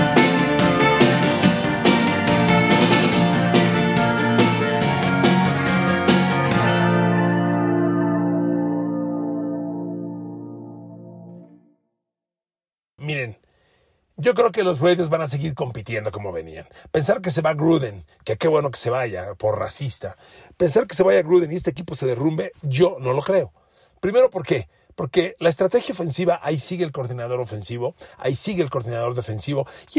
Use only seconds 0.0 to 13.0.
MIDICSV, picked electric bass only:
0, 0, Header, 1, 2, 480
1, 0, Start_track
1, 0, Key_signature, -2, "major"
1, 0, Tempo, 423131
1, 1628, Time_signature, 4, 2, 24, 8
1, 14728, End_track
2, 0, Start_track
2, 0, Title_t, "Picked electric bass"
2, 0, Program_c, 0, 34
2, 0, Note_on_c, 0, 38, 106
2, 247, Note_off_c, 0, 38, 0
2, 427, Note_on_c, 0, 38, 99
2, 724, Note_off_c, 0, 38, 0
2, 914, Note_on_c, 0, 38, 102
2, 1108, Note_off_c, 0, 38, 0
2, 1146, Note_on_c, 0, 36, 92
2, 1343, Note_off_c, 0, 36, 0
2, 1387, Note_on_c, 0, 31, 108
2, 1780, Note_off_c, 0, 31, 0
2, 1864, Note_on_c, 0, 31, 105
2, 2159, Note_off_c, 0, 31, 0
2, 2346, Note_on_c, 0, 31, 98
2, 2542, Note_off_c, 0, 31, 0
2, 2575, Note_on_c, 0, 34, 91
2, 2775, Note_off_c, 0, 34, 0
2, 2820, Note_on_c, 0, 34, 94
2, 3018, Note_off_c, 0, 34, 0
2, 3064, Note_on_c, 0, 33, 106
2, 3260, Note_off_c, 0, 33, 0
2, 3300, Note_on_c, 0, 33, 89
2, 3497, Note_off_c, 0, 33, 0
2, 3541, Note_on_c, 0, 34, 86
2, 3738, Note_off_c, 0, 34, 0
2, 3777, Note_on_c, 0, 34, 81
2, 3976, Note_off_c, 0, 34, 0
2, 4025, Note_on_c, 0, 34, 81
2, 4220, Note_off_c, 0, 34, 0
2, 4261, Note_on_c, 0, 34, 86
2, 4458, Note_off_c, 0, 34, 0
2, 4499, Note_on_c, 0, 34, 93
2, 4697, Note_off_c, 0, 34, 0
2, 4739, Note_on_c, 0, 46, 75
2, 4937, Note_off_c, 0, 46, 0
2, 4981, Note_on_c, 0, 34, 91
2, 5178, Note_off_c, 0, 34, 0
2, 5226, Note_on_c, 0, 34, 85
2, 5421, Note_off_c, 0, 34, 0
2, 5462, Note_on_c, 0, 30, 83
2, 5659, Note_off_c, 0, 30, 0
2, 5704, Note_on_c, 0, 30, 68
2, 5901, Note_off_c, 0, 30, 0
2, 5946, Note_on_c, 0, 30, 80
2, 6142, Note_off_c, 0, 30, 0
2, 6184, Note_on_c, 0, 30, 81
2, 6381, Note_off_c, 0, 30, 0
2, 6426, Note_on_c, 0, 30, 85
2, 6623, Note_off_c, 0, 30, 0
2, 6663, Note_on_c, 0, 42, 72
2, 6861, Note_off_c, 0, 42, 0
2, 6903, Note_on_c, 0, 30, 82
2, 7101, Note_off_c, 0, 30, 0
2, 7148, Note_on_c, 0, 30, 67
2, 7344, Note_off_c, 0, 30, 0
2, 7389, Note_on_c, 0, 34, 73
2, 12826, Note_off_c, 0, 34, 0
2, 14728, End_track
0, 0, End_of_file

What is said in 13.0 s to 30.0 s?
Miren, yo creo que los Raiders van a seguir compitiendo como venían. Pensar que se va Gruden, que qué bueno que se vaya por racista. Pensar que se vaya Gruden y este equipo se derrumbe, yo no lo creo. Primero, ¿por qué? Porque la estrategia ofensiva, ahí sigue el coordinador ofensivo, ahí sigue el coordinador defensivo, y